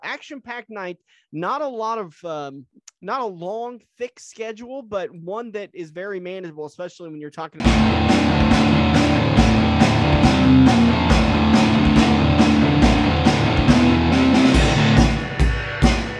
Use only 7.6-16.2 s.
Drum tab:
CC |----------------|----------------|----------------|----------------|
SD |o---o---o---o---|o---o---o---o---|o---o---o---o---|o---o---o---o-oo|
FT |o-o-o-o-o-o-o-o-|o-o-o-o-o-o-o-o-|o-o-o-o-o-o-o-o-|o-o-o-o-o-o-----|
BD |o------oo-------|o------oo-------|o------oo-------|o------oo-------|

CC |x---x---x---x---|
SD |----o-------o---|
FT |----------------|
BD |o---o---o---o---|